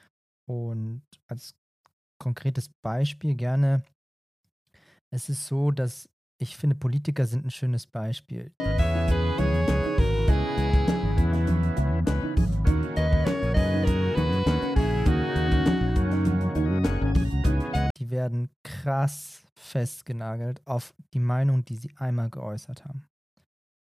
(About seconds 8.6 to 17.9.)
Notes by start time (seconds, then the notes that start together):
Already playing: C#3 E3 B3 B4 D#5
8.64 G#1 C#4 A#4, closed hi-hat
8.78 E2 E3 B3 C#4 G#4 E5, kick, open hi-hat, muted conga
8.83 C#5
8.95 E4
9.08 B4, kick, closed hi-hat, muted conga
9.12 G#4
9.38 C#2 E4 C#5, closed hi-hat, muted conga, high conga
9.43 G#4
9.54 E2, closed hi-hat
9.68 C#2 E3 B3 C#4 G#4, snare, closed hi-hat, high conga
9.83 D#4, closed hi-hat
9.97 G#1 C#4 F#4 G#4 A#4, kick, open hi-hat
10.27 C#2 E3 B3 C#4 E4 G#4 D#5, kick, closed hi-hat, muted conga
10.57 C#2, closed hi-hat
10.73 E3 B3 C#4 G#4, kick, closed hi-hat
10.87 C#4 G#4, snare, closed hi-hat, high conga
11.03 G#1 C#4 D#4
11.16 E2 E3 B3 C#4 E4, kick, closed hi-hat, muted conga
11.33 E4, snare, closed hi-hat
11.47 closed hi-hat, muted conga, high conga
11.63 closed hi-hat
11.77 C#2 E4, closed hi-hat, muted conga
11.93 E2
12.06 C#2 E3 B3 C#4 B4, snare, closed hi-hat
12.23 D#4, muted fingered electric bass stroke
12.36 G#1 C#4 G#4, kick, open hi-hat, high conga
12.52 closed hi-hat
12.65 D#2 C#3 D#3 A#3 C#4 D#4 F#4, kick, closed hi-hat, muted conga
12.83 closed hi-hat
12.96 D#2 B4 D#5, closed hi-hat
13.10 D#3 A#3 C#4 F#4, kick
13.25 C#4 F#4 A#4 C#5, snare, closed hi-hat, high conga
13.42 A#1 C#4 G#4, closed hi-hat
13.54 F#2 A#2 D#3 C#4 G#4 D#5, kick, open hi-hat, muted conga
13.59 B4
13.74 D#4
13.84 F#4 A#4, kick, closed hi-hat, muted conga
14.15 D#2 D#4 F#4 B4, closed hi-hat, muted conga, high conga
14.32 F#2, closed hi-hat
14.46 D#2 D#3 A#3 C#4 F#4, snare, closed hi-hat, high conga
14.62 C#4, muted fingered electric bass stroke, closed hi-hat
14.75 A#1 C#4 D#4 E4 G#4, kick, open hi-hat
15.05 D#2 D#3 A#3 C#4 D#4 F#4 G#4, kick, closed hi-hat, muted conga
15.36 D#2, closed hi-hat
15.51 D#3 A#3 C#4 F#4, kick, closed hi-hat
15.66 C#4 F#4, snare, closed hi-hat, high conga
15.81 A#1 C#4 D#4
15.96 F#2 D#3 A#3 C#4 F#4, kick, closed hi-hat, muted conga
16.11 D#4, snare, closed hi-hat
16.25 closed hi-hat, muted conga, high conga
16.41 closed hi-hat
16.55 D#2 D#4 C#5, closed hi-hat, muted conga
16.65 D#5
16.71 F#2
16.83 F#1 D#3 A#3 C#4 G#4 F#5, snare, closed hi-hat
17.01 G#1 C#4
17.05 G#5
17.15 A#1 C#4 G#4, kick, open hi-hat, high conga
17.25 A#5
17.31 C#2, closed hi-hat
17.44 C#2 C#3 E3 B3 C#4 D#4 G#4, kick, closed hi-hat, muted conga
17.60 closed hi-hat
17.74 C#2 D#5 F#5, closed hi-hat